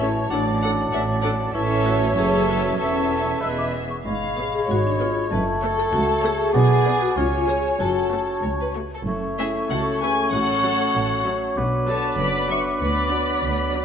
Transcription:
Already playing: A1 A2 E3 C#5 A5
0.00 C#4 E4 A4
0.30 A1 A2 F#3 D4 A4 D5 F#5
0.34 D4
0.62 D4 A4 F#5
0.91 A1 A2 D4 A4 E5 F#5
1.22 D4 A4 D5 F#5
1.52 A1 A2 E3 C#4 E4 A4 C#5 E5 A5
1.56 E4
1.86 F#4
2.14 F#1 F#2 E3 C#4 G#4 A4 C#5 E5 A5
2.19 G#4
2.48 F#4
2.77 E1 E2 E3 C#4 A4 C#5 E5 A5
3.41 E1 E2 G#3 B3 G#4 B4 E5 E6
3.58 D6
3.90 C#6
4.05 G#1 G#2 G#3 C#5 F5 B5
4.36 B3 G#4 C#5
4.54 G#4
4.68 G#1 G#2 F#4 C#5
4.85 D4
4.99 B3 F4 G#4 C#5
5.30 F#1 F#2 A3 B4 A5
5.61 A3 A4 C#5
5.78 A4
5.92 C#2 F#4
6.22 A3 G#4 A4 C#5
6.53 B1 B2 B3 G#4 D5 G#5
6.85 B3 G#4 D5
7.02 F#4
7.16 C#2 C#3 C#4 F4 C#5 G#5
7.48 G#3 G#4 C#5
7.78 F#1 F#2 C#4 F#4 A4 C#5 A5
8.12 A3 F#4 C#5
8.43 C#2 C#5
8.60 B4
8.75 A3 F#4 C#5
8.94 A4
9.06 F#1 F#2 A3 C#4 C#5 C#6, triangle
9.38 A3 C#4 E4 G#4 E5
9.69 C#2 F#4 A4 F#5
10.02 A3 C#4 G#4 B4 G#5
10.32 A1 A2 F#3 F#4 A4 F#5
10.64 F#3 C#4
10.94 A1 A2
11.24 F#3 C#4
11.56 B1 B2 B3 D4 B4 D6
11.88 F#3 D4 A4 C#5 A5
12.18 F#1 F#2 B4 D5 B5
12.49 F#3 D4 C#5 E5 C#6
12.81 D2 F#3 B4 D5 B5
13.13 F#3 D4
13.43 D2
13.74 F#3 D4

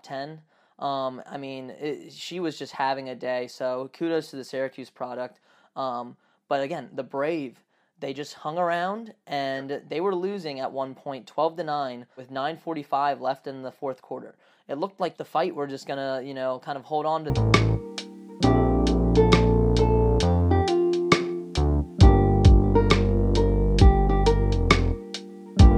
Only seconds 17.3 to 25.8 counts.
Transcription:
Already playing: G3 A#3 D4 E4 A#4
17.35 A1, closed hi-hat
17.54 cross-stick, closed hi-hat
17.98 closed hi-hat
18.40 A#1 F3 C4 G4, closed hi-hat
18.44 D4 E5
18.49 G4
18.55 A4
18.87 closed hi-hat
19.15 A4, closed hi-hat
19.32 cross-stick, closed hi-hat
19.77 A4, closed hi-hat
20.20 F2 G4, closed hi-hat
20.51 G4
20.68 F4, closed hi-hat
20.93 closed hi-hat
21.12 cross-stick, closed hi-hat
21.55 D2, closed hi-hat
21.99 G1 G3 A#3, kick, closed hi-hat
22.03 D4 F4 G4
22.07 A#4
22.45 kick, closed hi-hat
22.75 A#4
22.90 cross-stick, closed hi-hat
23.35 A#4, closed hi-hat
23.79 G4, kick, closed hi-hat
24.09 G4
24.26 A#4, closed hi-hat
24.52 F1, closed hi-hat
24.70 cross-stick, closed hi-hat
25.14 closed hi-hat
25.57 G1 G3 A#3 G4, kick, closed hi-hat
25.61 D4 F4
25.65 G4
25.72 A#4

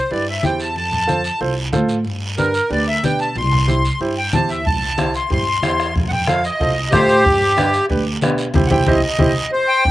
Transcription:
Already playing: C5
0.11 G2 E4 G4 B4 D5, high conga, long guiro
0.29 E5
0.43 E2 E4 G4 C5 G5, high conga, short guiro
0.60 A5, short guiro
0.76 F2 A5, high conga, long guiro
0.92 low conga
1.07 F4 A4 C5, high conga, short guiro
1.24 short guiro
1.41 C2 F4 A4 C5, high conga, long guiro
1.73 A2 F4 A4 C5, high conga, low conga, short guiro
1.89 short guiro
2.05 G2, high conga, long guiro
2.37 D4 G4 A#4 B4, high conga, short guiro
2.54 short guiro
2.70 D2 D4 G4 B4 D5, high conga, long guiro
2.88 E5
3.03 B2 D4 G4 B4 G5, high conga, short guiro
3.19 A5, short guiro
3.36 C2 C6, high conga, long guiro
3.52 low conga
3.68 E4 G4 C5, high conga, short guiro
3.85 short guiro
4.00 G2 E4 G4 C5, high conga, long guiro
4.18 G5
4.33 E2 E4 G4 C5 A5, high conga, low conga, short guiro
4.49 E5, short guiro
4.65 C2 A5, bombo low, high conga, long guiro
4.97 E4 G4 C5, bombo rim, high conga, short guiro
5.14 C6, short guiro
5.30 G2 E4 G4 C5 C6, bombo low, high conga, long guiro
5.62 E2 E4 G4 C5, bombo rim, high conga, short guiro
5.79 bombo rim, short guiro
5.96 F2, bombo low, high conga, long guiro
6.08 F#5 G5, low conga
6.27 F4 A4 C5 F5, bombo rim, high conga, short guiro
6.44 D#5, short guiro
6.60 C2 F4 A4 C5, bombo low, high conga, long guiro
6.91 A2 F4 G4 A4 C5, bombo low, bombo rim, high conga, low conga, short guiro
7.08 short guiro
7.25 G2, bombo low, high conga, long guiro
7.57 D4 G4 B4, bombo rim, high conga, short guiro
7.73 short guiro
7.90 D2 D4 G4 B4, bombo low, high conga, long guiro
8.21 B2 D4 G4 B4, bombo rim, high conga, short guiro
8.38 short guiro
8.54 C2 E4 G4 C5, bombo low, high conga, long guiro
8.67 F#5, high conga, long guiro
8.71 C2 E4 G4 C5 G5, bombo low
8.86 C2 E4 G4 C5 D#5, bombo low, high conga, long guiro
9.03 D#5
9.19 C2 E4 G4 C5, bombo low, high conga, long guiro
9.52 C5
9.68 G5
9.84 C2, bombo low, high conga, long guiro

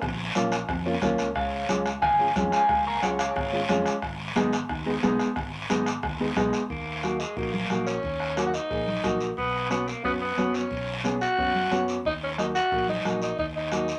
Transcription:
0.02 A#1, bombo low, bombo rim, low conga, long guiro
0.35 A#1 A#3 C#4 F4, bombo rim, high conga, short guiro
0.52 bombo rim, short guiro
0.69 F2, bombo low, bombo rim, low conga, long guiro
0.85 A#3 C#4 F4
1.02 D#2 A#3 C#4 F4, bombo low, bombo rim, high conga, low conga, short guiro
1.18 C#2, bombo rim, short guiro
1.35 C#2 C#3 C#5 F5, bombo low, bombo rim, long guiro
1.69 C#2 G#3 C#4 F4, bombo rim, high conga, short guiro
1.86 bombo rim, short guiro
2.02 G#1 F3 F5 G#5, bombo low, bombo rim, low conga, long guiro
2.19 G#3 C#4 F4
2.35 F2 G#3 C#4 F4, bombo low, bombo rim, high conga, short guiro
2.52 F3 F5 G#5, bombo rim, short guiro
2.69 C#2, bombo low, bombo rim, low conga, long guiro
2.86 A#3 A#5 C#6
3.02 C#2 C#3 G#3 C#4 F4 C#5 F#5, bombo rim, high conga, short guiro
3.19 C#3 C#5 F5, bombo rim, short guiro
3.36 G#1, bombo low, bombo rim, low conga, long guiro
3.52 G#3 C#4 F4
3.69 F2 G#3 C#4 F4, bombo rim, high conga, low conga, short guiro
3.86 bombo rim, short guiro
4.02 G#1, bombo low, bombo rim, long guiro
4.36 G#1 G#3 B3 D#4, bombo rim, high conga, short guiro
4.53 bombo rim, short guiro
4.69 D#2, bombo low, bombo rim, low conga, long guiro
4.86 G#3 B3 D#4
5.03 B1 G#3 B3 D#4, bombo rim, high conga, short guiro
5.19 bombo rim, short guiro
5.36 G#1, bombo low, bombo rim, low conga, long guiro
5.69 G#1 G#3 B3 D#4, bombo rim, high conga, short guiro
5.86 bombo rim, short guiro
6.03 D#2, bombo low, bombo rim, low conga, long guiro
6.20 G#3 B3 D#4
6.36 B1 G#3 B3 D#4, bombo low, bombo rim, high conga, short guiro
6.53 bombo rim, short guiro
6.70 D#2 A#3, bombo low, long guiro
7.03 A#3 D#4 F#4, bombo rim, high conga, short guiro
7.20 G#3, short guiro
7.36 A#1 A#3 D#4 F#4, bombo low, long guiro
7.53 A#3, high conga
7.70 A#1 A#3 D#4 F#4, bombo rim, high conga, short guiro
7.87 C#4, short guiro
8.03 D#2, bombo low, long guiro
8.20 bombo rim
8.36 A#3 D#4 F#4, bombo rim, high conga, short guiro
8.47 F#4
8.54 D#4, short guiro
8.70 A#1 A#3 D#4 G#4, bombo low, long guiro
8.88 high conga
9.03 A#1 A#3 D#4 F#4, bombo low, bombo rim, high conga, short guiro
9.21 short guiro
9.37 B1 B3, bombo low, long guiro
9.70 B3 C#4 F#4, bombo rim, high conga, short guiro
9.88 A#3, short guiro
10.04 F#2 B3 C#4 F#4, bombo low, long guiro
10.21 B3
10.37 F#2 B3 C#4 F#4, bombo rim, high conga, short guiro
10.54 C#4, short guiro
10.71 B1, bombo low, long guiro
11.04 B3 C#4 G#4, bombo rim, high conga, short guiro
11.21 F#4, short guiro
11.38 F#2 B3 C#4 F#4, bombo low, long guiro
11.55 high conga
11.71 F#2 B3 C#4 F#4, bombo rim, high conga, short guiro
11.88 short guiro
12.05 D#2 D#4, bombo low, long guiro
12.23 C#4
12.38 A#3 D#4 F#4, bombo rim, high conga, short guiro
12.55 F#4, short guiro
12.71 A#1 A#3 D#4 F#4, bombo low, long guiro
12.88 D#4, high conga
13.04 A#1 A#3 D#4 F#4, bombo rim, high conga, short guiro
13.22 D#4, short guiro
13.39 D#2 D#4, bombo low, long guiro
13.56 D#4
13.71 A#3 D#4 F#4, bombo rim, high conga, short guiro
13.88 short guiro

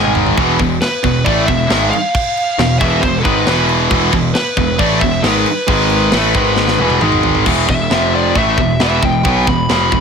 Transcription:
Already playing: G#1 G#2 D#3 G#3 G#5
0.05 high tom
0.15 mid tom
0.26 floor tom
0.37 E1 E2 B2 E3, kick, crash
0.59 E1 E2 B2, kick, crash
0.81 B4, snare, crash
1.04 E1 E2 B2, kick, crash
1.24 A1 A2 E3 A3 D5, kick, crash
1.47 E1 E2 B2 E5, kick, crash
1.70 G#1 G#2 D#3 G#3, snare, crash
1.90 F5, crash
2.15 kick, crash
2.37 crash
2.59 E1 E2 B2, snare, crash
2.79 E1 E2 B2 E3 E5, kick, crash
3.01 E1 E2 B2 C5, kick, crash
3.19 A4
3.24 G#1 G#2 D#3 G#3 B4, kick, crash
3.46 E1 E2 B2 E3, snare, crash
3.69 crash
3.91 E1 E2 B2 E3, kick, crash
4.12 E1 E2 B2, kick, crash
4.34 B4, snare, crash
4.57 E1 E2 B2, kick, crash
4.79 A1 A2 E3 A3 D5, kick, crash
5.00 E1 E2 B2 E5, kick, crash
5.23 G#1 G#2 D#3 G#3 B4, snare, crash
5.46 crash
5.68 G#1 G#2 D#3 G#3, kick, crash
5.90 crash
6.12 A1 A2 E3 A3, snare, crash
6.35 G#1 G#2 D#3 G#3, kick, crash
6.56 snare
6.68 snare
6.79 E1 E2 B2 E3, high tom
6.90 high tom
7.01 G#1 G#2 D#3 G#3, mid tom
7.12 mid tom
7.23 floor tom
7.35 floor tom
7.46 E1 E2 B2 E3, kick, crash, china
7.69 E1 E2 B2 E5, kick
7.91 F1 F2 C3 F3, snare, china
8.15 D5
8.36 A1 A2 E3 A3 E5, kick, china
8.58 E1 E2 B2, kick
8.80 E1 E2 B2 E3 E5, snare, china
9.03 E1 E2 B2 G5, kick
9.25 B1 B2 F#3 B3, kick, china
9.47 E1 E2 B2 B5, kick
9.69 F1 F2 C3 F3 B5, snare, china
9.92 E1 E2 B2, kick

